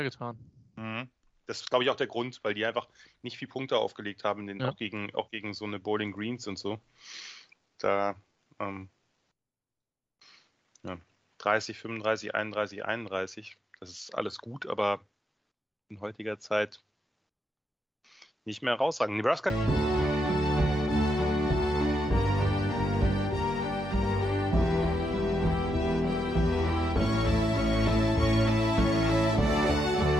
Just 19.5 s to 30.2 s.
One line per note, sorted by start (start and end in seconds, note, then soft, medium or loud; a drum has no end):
19.50 19.61 A1 medium
19.50 19.61 A2 medium
19.50 19.69 C#4 medium
19.50 19.69 E4 medium
19.50 19.68 C#5 medium
19.50 19.68 E5 medium
19.67 20.22 D2 medium
19.67 19.86 D3 loud
19.67 22.07 A3 medium
19.67 22.07 F#4 medium
19.67 19.97 F#4 medium
19.67 19.97 A4 medium
19.67 19.96 A5 medium
19.67 taiko loud
19.97 20.17 D4 medium
19.97 20.30 D4 medium
19.97 20.29 F#4 medium
19.97 20.28 F#5 medium
19.97 taiko low medium
20.27 20.82 D2 medium
20.27 20.47 F#3 medium
20.27 20.60 F#4 medium
20.27 20.59 A4 medium
20.27 20.58 A5 medium
20.58 20.77 D3 loud
20.58 20.90 D4 medium
20.58 20.89 F#4 medium
20.58 20.89 F#5 medium
20.58 taiko medium
20.89 21.43 D2 medium
20.89 21.08 D4 medium
20.89 21.18 F#4 medium
20.89 21.18 A4 medium
20.89 21.17 A5 medium
20.89 taiko low medium
21.19 21.37 F#3 medium
21.19 21.51 D4 medium
21.19 21.50 F#4 medium
21.19 21.50 F#5 medium
21.50 22.03 D2 medium
21.50 22.04 D2 medium
21.50 21.68 D3 loud
21.50 21.80 F#4 medium
21.50 21.81 A4 medium
21.50 21.81 A5 medium
21.50 taiko medium
21.80 21.99 D4 medium
21.80 22.11 D4 medium
21.80 22.11 F#4 medium
21.80 22.11 F#5 medium
22.10 22.64 G1 medium
22.10 22.64 G2 medium
22.10 22.29 G3 medium
22.10 22.39 A#3 medium
22.10 24.19 A#3 medium
22.10 26.92 G4 medium
22.10 22.38 A#4 medium
22.10 22.40 A#5 medium
22.10 taiko loud
22.41 22.72 D4 medium
22.41 22.71 G4 medium
22.41 22.60 G4 medium
22.41 22.71 G5 medium
22.41 taiko low medium
22.71 23.25 G1 medium
22.71 23.25 G2 medium
22.71 23.02 A#3 medium
22.71 22.90 A#3 medium
22.71 23.02 A#4 medium
22.71 23.02 A#5 medium
23.01 23.20 G3 loud
23.01 23.33 D4 medium
23.01 23.32 G4 medium
23.01 23.32 G5 medium
23.01 taiko medium
23.32 23.86 G1 medium
23.32 23.86 G2 medium
23.32 23.61 A#3 medium
23.32 23.50 G4 medium
23.32 23.60 A#4 medium
23.32 23.61 A#5 medium
23.32 taiko low medium
23.62 23.80 A#3 medium
23.62 23.93 D4 medium
23.62 23.92 G4 medium
23.62 23.92 G5 medium
23.92 24.46 G1 medium
23.92 24.46 G2 medium
23.92 24.10 G3 loud
23.92 24.23 A#3 medium
23.92 24.23 A#4 medium
23.92 24.23 A#5 medium
23.92 taiko medium
24.22 24.54 D4 medium
24.22 24.53 G4 medium
24.22 24.41 G4 medium
24.22 24.53 G5 medium
24.52 25.07 E1 medium
24.52 25.07 E2 medium
24.52 24.71 E3 loud
24.52 26.91 B3 medium
24.52 24.82 G4 medium
24.52 24.82 B4 medium
24.52 24.81 E5 medium
24.52 taiko loud
24.81 25.01 E4 medium
24.81 25.14 E4 medium
24.81 25.14 G4 medium
24.81 25.12 G5 medium
24.81 taiko low medium
25.12 25.67 E1 medium
25.12 25.67 E2 medium
25.12 25.32 G3 medium
25.12 25.44 G4 medium
25.12 25.44 B4 medium
25.12 25.43 E5 medium
25.43 25.62 E3 loud
25.43 25.75 E4 medium
25.43 25.74 G4 medium
25.43 25.74 G5 medium
25.43 taiko medium
25.73 26.28 E1 medium
25.73 26.28 E2 medium
25.73 25.92 E4 medium
25.73 26.02 G4 medium
25.73 26.04 B4 medium
25.73 26.02 E5 medium
25.73 taiko low medium
26.04 26.22 G3 medium
26.04 26.35 E4 medium
26.04 26.36 G4 medium
26.04 26.35 G5 medium
26.34 26.88 E1 medium
26.34 26.89 E2 medium
26.34 26.53 E3 loud
26.34 26.65 G4 medium
26.34 26.66 B4 medium
26.34 26.65 E5 medium
26.34 taiko medium
26.65 26.95 E4 medium
26.65 26.84 E4 medium
26.65 26.96 G4 medium
26.65 26.96 G5 medium
26.95 27.49 A1 loud
26.95 27.49 A2 medium
26.95 27.14 A3 loud
26.95 27.24 C#4 medium
26.95 29.39 C#4 medium
26.95 29.39 E4 medium
26.95 27.24 C#5 medium
26.95 27.25 C#6 medium
26.95 taiko loud
27.26 27.56 E4 medium
27.26 27.44 A4 medium
27.26 27.56 E5 medium
27.26 27.57 A5 medium
27.26 taiko low medium
27.56 28.09 A1 loud
27.56 28.10 A2 loud
27.56 27.86 C#4 medium
27.56 27.75 C#4 medium
27.56 27.87 C#5 medium
27.56 27.87 C#6 medium
27.86 28.05 A3 loud
27.86 28.17 E4 medium
27.86 28.18 E5 medium
27.86 28.18 A5 medium
27.86 taiko medium
28.16 28.70 A1 medium
28.16 28.70 A2 loud
28.16 28.45 C#4 medium
28.16 28.35 A4 medium
28.16 28.45 C#5 medium
28.16 28.45 C#6 medium
28.16 taiko low medium
28.47 28.66 C#4 medium
28.47 28.77 E4 medium
28.47 28.78 E5 medium
28.47 28.78 A5 medium
28.77 29.31 A1 loud
28.77 29.31 A2 loud
28.77 28.96 A3 loud
28.77 29.07 C#4 medium
28.77 29.08 C#5 medium
28.77 29.07 C#6 medium
28.77 taiko loud
29.07 29.38 E4 medium
29.07 29.26 A4 medium
29.07 29.39 E5 medium
29.07 29.38 A5 medium
29.36 29.91 D2 loud
29.36 29.92 D2 loud
29.36 29.56 D3 loud
29.36 30.19 A3 loud
29.36 30.19 F#4 loud
29.36 29.66 A4 medium
29.36 29.66 D5 loud
29.36 29.65 F#5 medium
29.36 taiko loud
29.68 29.87 D4 medium
29.68 29.98 F#4 medium
29.68 29.99 F#5 loud
29.68 29.99 A5 medium
29.68 taiko low medium
29.98 30.19 D2 loud
29.98 30.17 F#3 medium
29.98 30.19 A4 medium
29.98 30.19 D5 medium
29.98 30.19 F#5 medium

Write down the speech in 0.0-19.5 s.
getan. Mhm. Das ist, glaube ich, auch der Grund, weil die einfach nicht viel Punkte aufgelegt haben, den, ja. auch, gegen, auch gegen so eine Bowling Greens und so. Da ähm, ja, 30, 35, 31, 31. Das ist alles gut, aber in heutiger Zeit nicht mehr raussagen. Nebraska